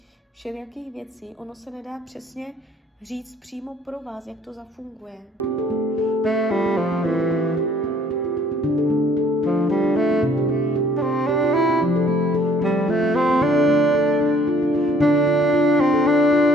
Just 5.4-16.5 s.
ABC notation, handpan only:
X:1
M:3/4
L:1/16
Q:"Swing 16ths" 1/4=113
K:Dm
V:1 name="Handpan"
C A A,2 A2 C2 F C F C | C G C2 G2 C2 G F G C | D A A,2 A2 D2 F D F C | C G C2 G2 C2 G F G C |
C A A,2 A2 C2 F C F C | D A A,2 A2 D2 F D F C | D2 F D F2 D A D2 F D |]
V:2 name="Handpan" clef=bass
z12 | z12 | D,12 | C,12 |
F,12 | D,12 | D,8 z4 |]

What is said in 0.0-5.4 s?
všelijakých věcí. Ono se nedá přesně říct přímo pro vás, jak to zafunguje.